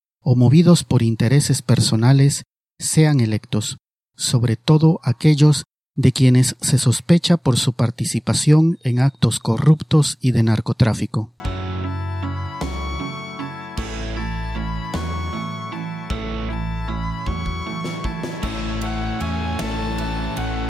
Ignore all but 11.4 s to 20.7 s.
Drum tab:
CC |------------|x-----------|------------|x-----------|
RD |------------|------------|------------|--x-x-x-x-x-|
SD |------o-----|------o-----|---------o-o|------o-----|
BD |o-----------|o-----------|o-----oo--o-|o-----------|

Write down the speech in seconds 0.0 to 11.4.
o movidos por intereses personales sean electos, sobre todo aquellos de quienes se sospecha por su participación en actos corruptos y de narcotráfico.